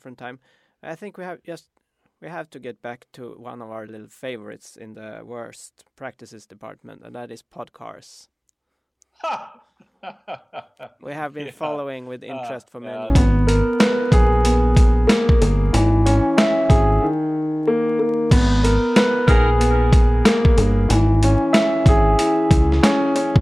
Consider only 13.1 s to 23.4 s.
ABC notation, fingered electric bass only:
X:1
M:4/4
L:1/16
Q:"Swing 16ths" 1/4=93
K:G#m
V:1 name="Fingered electric bass" clef=bass
G,,,3 z3 A,,,6 z2 =G,,,2 | G,,,3 z3 G,,,2 z8 | G,,,3 z3 A,,,6 z2 =G,,,2 | G,,,3 z3 G,,,2 z2 C,,2 z3 =G,,, |]